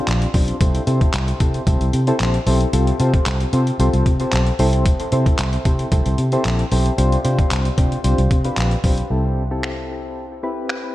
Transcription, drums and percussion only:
0.08 clap, closed hi-hat
0.22 closed hi-hat
0.34 kick, open hi-hat
0.48 closed hi-hat
0.61 kick, closed hi-hat
0.75 closed hi-hat
0.87 closed hi-hat
1.01 kick, closed hi-hat
1.13 clap, closed hi-hat
1.28 closed hi-hat
1.40 kick, closed hi-hat
1.54 closed hi-hat
1.67 kick, closed hi-hat
1.81 closed hi-hat
1.93 closed hi-hat
2.07 closed hi-hat
2.20 clap, closed hi-hat
2.34 closed hi-hat
2.47 open hi-hat
2.61 closed hi-hat
2.73 closed hi-hat
2.87 closed hi-hat
3.00 closed hi-hat
3.14 kick, closed hi-hat
3.26 clap, closed hi-hat
3.40 closed hi-hat
3.53 closed hi-hat
3.67 closed hi-hat
3.80 closed hi-hat
3.94 closed hi-hat
4.06 kick, closed hi-hat
4.20 closed hi-hat
4.32 clap, closed hi-hat
4.47 closed hi-hat
4.59 open hi-hat
4.73 closed hi-hat
4.86 kick, closed hi-hat
5.00 closed hi-hat
5.12 closed hi-hat
5.26 kick, closed hi-hat
5.39 clap, closed hi-hat
5.53 closed hi-hat
5.65 kick, closed hi-hat
5.79 closed hi-hat
5.92 kick, closed hi-hat
6.06 closed hi-hat
6.18 closed hi-hat
6.32 closed hi-hat
6.45 clap, closed hi-hat
6.59 closed hi-hat
6.72 open hi-hat
6.86 closed hi-hat
6.98 closed hi-hat
7.12 closed hi-hat
7.25 closed hi-hat
7.39 kick, closed hi-hat
7.51 clap, closed hi-hat
7.65 closed hi-hat
7.78 kick, closed hi-hat
7.92 closed hi-hat
8.04 closed hi-hat
8.18 closed hi-hat
8.31 kick, closed hi-hat
8.45 closed hi-hat
8.57 clap, closed hi-hat
8.71 closed hi-hat
8.84 kick, open hi-hat
8.98 closed hi-hat
9.63 finger snap
10.69 finger snap

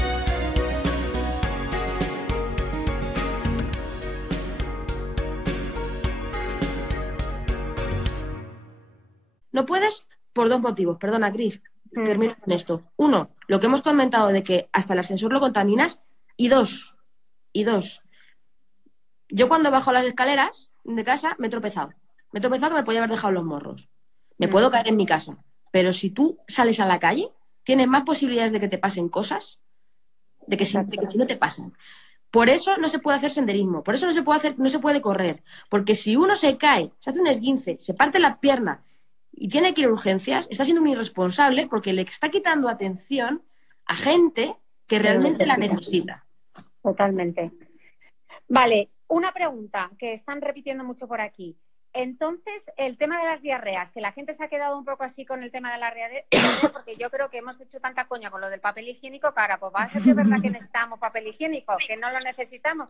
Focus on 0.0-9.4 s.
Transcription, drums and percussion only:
0.27 kick, ride
0.56 kick, ride
0.85 snare, clap, ride
1.15 open hi-hat, ride
1.43 kick, hi-hat pedal, ride
1.72 ride
1.87 snare
2.01 snare, clap, ride
2.29 kick, ride
2.58 kick, ride
2.87 kick, ride
3.16 snare, clap
3.45 mid tom
3.59 floor tom
3.73 kick, crash
4.02 closed hi-hat
4.31 snare, clap, closed hi-hat
4.59 kick, closed hi-hat
4.89 kick, closed hi-hat
5.17 kick, closed hi-hat
5.46 snare, clap, closed hi-hat
5.75 open hi-hat
6.04 kick, closed hi-hat
6.33 closed hi-hat
6.48 snare
6.62 snare, clap, closed hi-hat
6.90 kick, closed hi-hat
7.19 kick, closed hi-hat
7.48 kick, closed hi-hat
7.77 clap, high tom
7.91 mid tom
8.06 kick, clap, crash

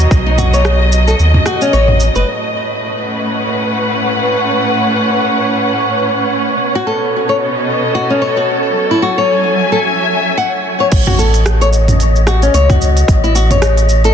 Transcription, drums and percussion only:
0.11 kick, cabasa
0.38 mid tom, cabasa
0.54 cabasa
0.65 cross-stick, cabasa
0.92 cabasa
1.08 cabasa
1.19 cabasa
1.34 mid tom
1.46 cross-stick, cabasa
1.61 cabasa
1.73 cabasa
1.88 mid tom
2.00 cabasa
2.15 cabasa
10.92 kick, open hi-hat, crash, cabasa
11.07 mid tom, cabasa
11.19 cabasa
11.34 open hi-hat, cabasa
11.46 cross-stick, open hi-hat, cabasa
11.61 open hi-hat, cabasa
11.73 cabasa
11.88 mid tom, open hi-hat, cabasa
12.00 open hi-hat, cabasa
12.16 cabasa
12.27 cross-stick, cabasa
12.42 open hi-hat, cabasa
12.54 open hi-hat, cabasa
12.70 kick, mid tom, open hi-hat, cabasa
12.82 cabasa
12.97 open hi-hat, cabasa
13.08 kick, open hi-hat, cabasa
13.24 cabasa
13.36 cabasa
13.51 mid tom, open hi-hat, cabasa
13.62 cross-stick, open hi-hat, cabasa
13.78 open hi-hat, cabasa
13.89 cabasa
14.04 open hi-hat, cabasa

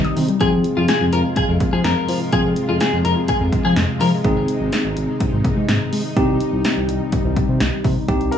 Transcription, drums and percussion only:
0.04 closed hi-hat
0.17 open hi-hat
0.28 closed hi-hat
0.41 kick, closed hi-hat
0.64 closed hi-hat
0.88 snare, closed hi-hat
1.13 closed hi-hat
1.36 kick, closed hi-hat
1.60 kick, closed hi-hat
1.84 snare, closed hi-hat
2.09 open hi-hat
2.32 kick, closed hi-hat
2.56 closed hi-hat
2.80 snare, closed hi-hat
3.05 closed hi-hat
3.28 kick, closed hi-hat
3.52 kick, closed hi-hat
3.76 snare, closed hi-hat
4.01 open hi-hat
4.24 kick, closed hi-hat
4.48 closed hi-hat
4.72 snare, closed hi-hat
4.97 closed hi-hat
5.20 kick, closed hi-hat
5.45 kick, closed hi-hat
5.69 snare, closed hi-hat
5.93 open hi-hat
6.17 kick, closed hi-hat
6.41 closed hi-hat
6.65 snare, closed hi-hat
6.89 closed hi-hat
7.12 kick, closed hi-hat
7.37 kick, closed hi-hat
7.60 snare, closed hi-hat
7.84 kick, open hi-hat
8.08 kick, closed hi-hat
8.21 closed hi-hat
8.32 closed hi-hat

